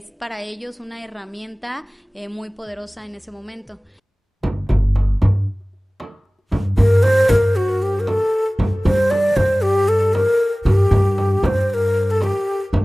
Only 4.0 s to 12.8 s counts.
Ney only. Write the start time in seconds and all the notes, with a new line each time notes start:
6.78 A#4
7.03 C5
7.29 A#4
7.56 F#4
7.82 G4
8.00 A#4
8.08 A4
8.85 C5
9.11 D5
9.36 C5
9.62 G4
9.88 A4
10.14 A#4
10.64 G4
11.45 C5
11.61 C5
11.70 A#4 C5
12.11 A4
12.23 G4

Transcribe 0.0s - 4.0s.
es para ellos una herramienta eh, muy poderosa en ese momento.